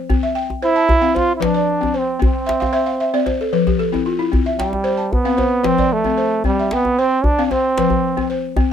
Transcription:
Already playing: C5
0.09 C4, djembe bass
0.23 E5
0.35 G5
0.50 djembe slap, djembe tone
0.63 E4 C5
0.76 A5
0.89 djembe bass
1.01 C4 F5
1.15 F4 C5, djembe tone
1.36 E4
1.40 F3 D4 B4, djembe slap
1.54 D5, djembe slap
1.70 djembe slap
1.81 C4, djembe slap, djembe tone
1.94 C5
1.98 C4
2.20 C4, djembe bass
2.47 E5, djembe slap
2.60 F5, djembe slap, djembe tone
2.73 C5 E5
2.86 F5
3.00 E5
3.14 C4 D5
3.26 C5, djembe tone
3.41 A4, djembe slap
3.53 F3 B4
3.67 G4, djembe slap, djembe bass
3.79 A4, djembe slap
3.92 C4 E4, djembe slap, djembe tone
4.06 F4
4.19 E4
4.32 C4, djembe bass
4.46 E5
4.58 G3 G5, djembe slap
4.73 djembe slap, djembe tone
4.84 C5
4.97 A5
5.13 B3, djembe bass
5.25 C4 F5
5.38 C5, djembe tone
5.53 djembe slap
5.63 F3 C4 B4, djembe slap
5.78 D5, djembe slap, djembe bass
5.91 A3, djembe slap
6.04 C4, djembe slap, djembe tone
6.18 C5
6.44 G3 C4, djembe slap, djembe bass
6.59 E5
6.71 B3 G5, djembe slap
6.85 djembe tone
6.98 C4 C5, djembe slap
7.24 D4, djembe bass
7.38 C4 F5, djembe slap
7.45 D4
7.51 C4 C5, djembe tone
7.78 F3 B4, djembe slap
7.90 djembe bass
8.17 C4, djembe slap, djembe tone
8.30 C5, djembe slap
8.56 C4, djembe slap, djembe tone, djembe bass

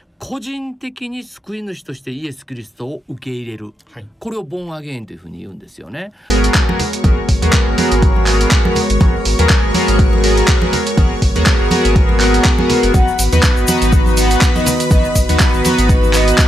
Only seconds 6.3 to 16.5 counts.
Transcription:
Already playing: G#1 G#3 B3 F#4 A#4 C#5 C#6
6.30 B3 F#4 G#4 A#4, open hi-hat
6.44 closed hi-hat
6.54 kick, clap, closed hi-hat
6.68 B3 F#4 G#4 A#4, high conga
6.80 open hi-hat, low conga
6.93 closed hi-hat
7.04 G#1 B3 F#4 G#4 A#4, kick, closed hi-hat, high conga
7.29 G#1, kick, open hi-hat
7.42 D#2 B3 F#4 G#4 A#4, closed hi-hat, high conga
7.53 kick, clap, closed hi-hat
7.67 G#1
7.77 B3 F#4 G#4 A#4, open hi-hat, high conga
7.91 G#1, closed hi-hat
8.02 kick, closed hi-hat
8.16 high conga
8.27 B3 F#4 G#4 A#4, clap, open hi-hat
8.41 closed hi-hat
8.51 kick, clap, closed hi-hat
8.65 B3 F#4 G#4 A#4, high conga
8.75 open hi-hat, low conga
8.90 G#1, closed hi-hat
9.00 G#1 B3 F#4 G#4 A#4, kick, closed hi-hat, high conga
9.25 G#1, open hi-hat
9.39 D#2 B3 F#4 G#4 A#4, closed hi-hat, high conga
9.49 kick, clap, closed hi-hat
9.64 G#1
9.74 B3 F#4 G#4 A#4, open hi-hat, high conga
9.88 G#1, closed hi-hat
9.99 kick, closed hi-hat
10.13 high conga
10.23 B3 F#4 G#4 A#4, open hi-hat
10.37 closed hi-hat
10.48 kick, clap, closed hi-hat
10.62 B3 F#4 G#4 A#4, high conga
10.73 open hi-hat, low conga
10.87 closed hi-hat
10.97 G#1 B3 F#4 G#4 A#4, kick, closed hi-hat, high conga
11.22 G#1, kick, open hi-hat
11.35 D#2 B3 F#4 G#4 A#4, closed hi-hat, high conga
11.46 kick, clap, closed hi-hat
11.60 G#1
11.71 B3 F#4 G#4 A#4, open hi-hat, high conga
11.85 G#1, closed hi-hat
11.96 kick, closed hi-hat
12.09 high conga
12.20 B3 F#4 G#4 A#4, clap, open hi-hat
12.34 closed hi-hat
12.45 kick, clap, closed hi-hat
12.58 B3 F#4 G#4 A#4, high conga
12.70 open hi-hat, low conga
12.83 F#1, closed hi-hat
12.94 G#1 D#3 B3 D#4 F#4 B4 F#5 B5, kick, closed hi-hat, high conga, shaker
13.08 shaker
13.19 G#1, open hi-hat, shaker
13.32 D#2 B3 D#4 F#4 B4, closed hi-hat, high conga, shaker
13.43 kick, clap, closed hi-hat, shaker
13.57 G#1, shaker
13.68 B3 D#4 F#4 B4, open hi-hat, high conga, shaker
13.82 G#1, closed hi-hat, shaker
13.92 kick, closed hi-hat, shaker
14.06 high conga, shaker
14.17 B3 D#4 F#4 B4 F#5, open hi-hat, shaker
14.31 closed hi-hat, shaker
14.41 kick, clap, closed hi-hat, shaker
14.55 B3 D#4 F#4 B4 D#5, high conga, shaker
14.66 open hi-hat, low conga, shaker
14.80 closed hi-hat, shaker
14.91 G#1 B3 D#4 F#4 B4 D#5, kick, closed hi-hat, high conga, shaker
15.04 shaker
15.15 G#1, kick, open hi-hat, shaker
15.29 D#2 B3 D#4 F#4 B4, closed hi-hat, high conga, shaker
15.40 kick, clap, closed hi-hat, shaker
15.54 G#1, shaker
15.64 B3 D#4 F#4 B4, open hi-hat, high conga, shaker
15.78 G#1, closed hi-hat, shaker
15.89 kick, closed hi-hat, shaker
16.03 high conga, shaker
16.13 B3 D#4 F#4 B4 D#5, clap, open hi-hat, shaker
16.28 closed hi-hat, shaker
16.38 kick, clap, closed hi-hat, shaker

